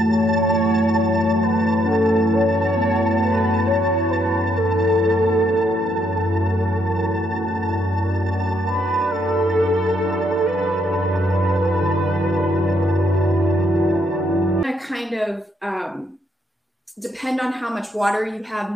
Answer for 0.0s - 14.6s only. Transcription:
0, 0, Header, 1, 6, 480
1, 0, Start_track
1, 0, Tempo, 896861
1, 36, Time_signature, 4, 2, 24, 8
1, 2436, Tempo, 910470
1, 5796, Tempo, 894188
1, 7786, End_track
2, 0, Start_track
2, 0, Title_t, "Synth texture"
2, 0, Program_c, 0, 99
2, 0, Note_on_c, 0, 81, 75
2, 7786, Note_off_c, 0, 81, 0
2, 7786, End_track
3, 0, Start_track
3, 0, Title_t, "Soft synth lead"
3, 0, Program_c, 1, 80
3, 34, Note_on_c, 1, 73, 123
3, 765, Note_on_c, 1, 71, 92
3, 773, Note_off_c, 1, 73, 0
3, 1005, Note_on_c, 1, 69, 98
3, 1013, Note_off_c, 1, 71, 0
3, 1247, Note_on_c, 1, 73, 126
3, 1255, Note_off_c, 1, 69, 0
3, 1720, Note_off_c, 1, 73, 0
3, 1726, Note_on_c, 1, 71, 94
3, 1962, Note_on_c, 1, 73, 100
3, 1970, Note_off_c, 1, 71, 0
3, 2195, Note_on_c, 1, 71, 89
3, 2203, Note_off_c, 1, 73, 0
3, 2444, Note_on_c, 1, 69, 101
3, 2452, Note_off_c, 1, 71, 0
3, 3403, Note_off_c, 1, 69, 0
3, 4599, Note_on_c, 1, 71, 96
3, 4838, Note_on_c, 1, 69, 127
3, 4846, Note_off_c, 1, 71, 0
3, 5551, Note_on_c, 1, 71, 102
3, 5558, Note_off_c, 1, 69, 0
3, 5783, Note_off_c, 1, 71, 0
3, 5786, Note_on_c, 1, 71, 96
3, 7446, Note_off_c, 1, 71, 0
3, 7725, Note_on_c, 1, 74, 122
3, 7786, Note_off_c, 1, 74, 0
3, 7786, End_track
4, 0, Start_track
4, 0, Title_t, "Ambient pad"
4, 0, Program_c, 2, 92
4, 0, Note_on_c, 2, 57, 55
4, 0, Note_on_c, 2, 64, 74
4, 0, Note_on_c, 2, 78, 72
4, 3879, Note_on_c, 2, 74, 57
4, 3882, Note_off_c, 2, 57, 0
4, 3884, Note_off_c, 2, 78, 0
4, 3885, Note_off_c, 2, 64, 0
4, 4591, Note_on_c, 2, 64, 79
4, 5771, Note_on_c, 2, 66, 75
4, 7786, Note_off_c, 2, 64, 0
4, 7786, Note_off_c, 2, 66, 0
4, 7786, Note_off_c, 2, 74, 0
4, 7786, End_track
5, 0, Start_track
5, 0, Title_t, "Bronze metallophone"
5, 0, Program_c, 3, 11
5, 992, Note_on_c, 3, 61, 81
5, 1475, Note_on_c, 3, 59, 71
5, 1568, Note_off_c, 3, 61, 0
5, 4363, Note_off_c, 3, 59, 0
5, 6273, Note_on_c, 3, 50, 47
5, 6987, Note_on_c, 3, 66, 61
5, 7786, Note_off_c, 3, 50, 0
5, 7786, Note_off_c, 3, 66, 0
5, 7786, End_track
6, 0, Start_track
6, 0, Title_t, "Synth drone"
6, 0, Program_c, 4, 95
6, 0, Note_on_c, 4, 42, 75
6, 7786, Note_off_c, 4, 42, 0
6, 7786, End_track
0, 0, End_of_file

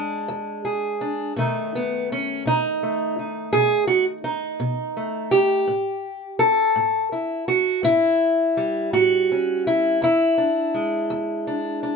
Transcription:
0, 0, Header, 1, 2, 480
1, 0, Start_track
1, 0, Tempo, 719424
1, 911, Time_signature, 12, 3, 24, 8
1, 7976, End_track
2, 0, Start_track
2, 0, Title_t, "Steel-string acoustic guitar"
2, 0, Program_c, 0, 25
2, 0, Note_on_c, 0, 56, 55
2, 0, Note_on_c, 0, 62, 61
2, 0, Note_on_c, 0, 68, 55
2, 189, Note_on_c, 0, 40, 78
2, 424, Note_off_c, 0, 68, 0
2, 432, Note_on_c, 0, 68, 55
2, 622, Note_off_c, 0, 40, 0
2, 666, Note_off_c, 0, 62, 0
2, 674, Note_on_c, 0, 62, 55
2, 882, Note_off_c, 0, 68, 0
2, 883, Note_off_c, 0, 62, 0
2, 884, Note_off_c, 0, 56, 0
2, 910, Note_on_c, 0, 47, 70
2, 914, Note_on_c, 0, 51, 43
2, 924, Note_on_c, 0, 57, 47
2, 928, Note_on_c, 0, 63, 52
2, 1159, Note_off_c, 0, 63, 0
2, 1170, Note_on_c, 0, 59, 75
2, 1341, Note_off_c, 0, 47, 0
2, 1399, Note_off_c, 0, 59, 0
2, 1415, Note_on_c, 0, 61, 84
2, 1638, Note_on_c, 0, 47, 64
2, 1642, Note_off_c, 0, 61, 0
2, 1650, Note_on_c, 0, 63, 93
2, 1884, Note_off_c, 0, 57, 0
2, 1887, Note_on_c, 0, 57, 44
2, 2065, Note_off_c, 0, 47, 0
2, 2118, Note_off_c, 0, 63, 0
2, 2127, Note_on_c, 0, 63, 40
2, 2352, Note_on_c, 0, 68, 113
2, 2353, Note_on_c, 0, 47, 67
2, 2582, Note_off_c, 0, 68, 0
2, 2585, Note_on_c, 0, 66, 84
2, 2692, Note_off_c, 0, 66, 0
2, 2782, Note_off_c, 0, 47, 0
2, 2821, Note_off_c, 0, 63, 0
2, 2829, Note_on_c, 0, 63, 76
2, 3067, Note_on_c, 0, 47, 71
2, 3306, Note_off_c, 0, 57, 0
2, 3314, Note_on_c, 0, 57, 47
2, 3499, Note_off_c, 0, 47, 0
2, 3545, Note_on_c, 0, 67, 82
2, 3760, Note_off_c, 0, 51, 0
2, 3762, Note_off_c, 0, 57, 0
2, 3786, Note_on_c, 0, 45, 74
2, 3788, Note_off_c, 0, 63, 0
2, 4219, Note_off_c, 0, 45, 0
2, 4262, Note_off_c, 0, 67, 0
2, 4264, Note_on_c, 0, 69, 100
2, 4509, Note_on_c, 0, 45, 65
2, 4747, Note_off_c, 0, 69, 0
2, 4752, Note_on_c, 0, 64, 46
2, 4941, Note_off_c, 0, 45, 0
2, 4988, Note_off_c, 0, 64, 0
2, 4990, Note_on_c, 0, 66, 91
2, 5224, Note_on_c, 0, 45, 72
2, 5230, Note_off_c, 0, 66, 0
2, 5233, Note_on_c, 0, 64, 108
2, 5660, Note_off_c, 0, 45, 0
2, 5718, Note_on_c, 0, 55, 47
2, 5953, Note_off_c, 0, 64, 0
2, 5959, Note_on_c, 0, 45, 73
2, 5960, Note_on_c, 0, 66, 107
2, 6215, Note_on_c, 0, 61, 44
2, 6388, Note_off_c, 0, 45, 0
2, 6436, Note_off_c, 0, 66, 0
2, 6451, Note_on_c, 0, 64, 86
2, 6656, Note_off_c, 0, 61, 0
2, 6677, Note_off_c, 0, 55, 0
2, 6682, Note_off_c, 0, 64, 0
2, 6685, Note_on_c, 0, 40, 70
2, 6696, Note_on_c, 0, 64, 89
2, 6924, Note_on_c, 0, 62, 46
2, 7112, Note_off_c, 0, 40, 0
2, 7168, Note_on_c, 0, 56, 46
2, 7407, Note_on_c, 0, 40, 73
2, 7652, Note_off_c, 0, 62, 0
2, 7654, Note_on_c, 0, 62, 48
2, 7834, Note_off_c, 0, 40, 0
2, 7890, Note_off_c, 0, 62, 0
2, 7892, Note_on_c, 0, 62, 49
2, 7976, Note_off_c, 0, 56, 0
2, 7976, Note_off_c, 0, 62, 0
2, 7976, Note_off_c, 0, 64, 0
2, 7976, End_track
0, 0, End_of_file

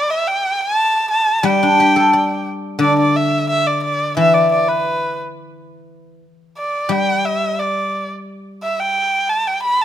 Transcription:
0, 0, Header, 1, 3, 480
1, 0, Start_track
1, 0, Tempo, 674157
1, 73, Time_signature, 2, 2, 24, 8
1, 1512, Tempo, 684932
1, 6926, End_track
2, 0, Start_track
2, 0, Title_t, "Erhu"
2, 0, Program_c, 0, 110
2, 0, Note_on_c, 0, 74, 98
2, 75, Note_on_c, 0, 76, 95
2, 86, Note_off_c, 0, 74, 0
2, 194, Note_on_c, 0, 79, 94
2, 205, Note_off_c, 0, 76, 0
2, 434, Note_on_c, 0, 81, 112
2, 444, Note_off_c, 0, 79, 0
2, 786, Note_off_c, 0, 81, 0
2, 791, Note_on_c, 0, 81, 100
2, 1033, Note_on_c, 0, 79, 95
2, 1044, Note_off_c, 0, 81, 0
2, 1756, Note_off_c, 0, 79, 0
2, 1991, Note_on_c, 0, 74, 82
2, 2106, Note_off_c, 0, 74, 0
2, 2121, Note_on_c, 0, 74, 79
2, 2239, Note_on_c, 0, 76, 81
2, 2250, Note_off_c, 0, 74, 0
2, 2472, Note_off_c, 0, 76, 0
2, 2477, Note_on_c, 0, 76, 93
2, 2595, Note_on_c, 0, 74, 78
2, 2605, Note_off_c, 0, 76, 0
2, 2706, Note_off_c, 0, 74, 0
2, 2710, Note_on_c, 0, 74, 80
2, 2936, Note_off_c, 0, 74, 0
2, 2949, Note_on_c, 0, 76, 82
2, 3064, Note_on_c, 0, 74, 75
2, 3075, Note_off_c, 0, 76, 0
2, 3188, Note_off_c, 0, 74, 0
2, 3192, Note_on_c, 0, 74, 74
2, 3307, Note_on_c, 0, 71, 70
2, 3318, Note_off_c, 0, 74, 0
2, 3668, Note_off_c, 0, 71, 0
2, 4633, Note_on_c, 0, 74, 73
2, 4871, Note_on_c, 0, 79, 83
2, 4882, Note_off_c, 0, 74, 0
2, 5105, Note_on_c, 0, 76, 80
2, 5116, Note_off_c, 0, 79, 0
2, 5343, Note_on_c, 0, 74, 66
2, 5354, Note_off_c, 0, 76, 0
2, 5704, Note_off_c, 0, 74, 0
2, 6070, Note_on_c, 0, 76, 72
2, 6191, Note_on_c, 0, 79, 84
2, 6201, Note_off_c, 0, 76, 0
2, 6536, Note_on_c, 0, 81, 84
2, 6547, Note_off_c, 0, 79, 0
2, 6661, Note_on_c, 0, 79, 79
2, 6672, Note_off_c, 0, 81, 0
2, 6767, Note_off_c, 0, 79, 0
2, 6772, Note_on_c, 0, 83, 92
2, 6903, Note_on_c, 0, 81, 85
2, 6914, Note_off_c, 0, 83, 0
2, 6926, Note_off_c, 0, 81, 0
2, 6926, End_track
3, 0, Start_track
3, 0, Title_t, "Guzheng"
3, 0, Program_c, 1, 107
3, 1020, Note_on_c, 1, 55, 70
3, 1159, Note_on_c, 1, 62, 48
3, 1281, Note_on_c, 1, 67, 50
3, 1396, Note_on_c, 1, 69, 50
3, 1519, Note_on_c, 1, 74, 51
3, 1977, Note_on_c, 1, 50, 58
3, 2122, Note_off_c, 1, 62, 0
3, 2243, Note_off_c, 1, 67, 0
3, 2360, Note_off_c, 1, 69, 0
3, 2473, Note_off_c, 1, 55, 0
3, 2480, Note_off_c, 1, 74, 0
3, 2944, Note_on_c, 1, 52, 55
3, 3425, Note_off_c, 1, 50, 0
3, 4380, Note_off_c, 1, 52, 0
3, 4852, Note_on_c, 1, 55, 57
3, 6305, Note_off_c, 1, 55, 0
3, 6926, End_track
0, 0, End_of_file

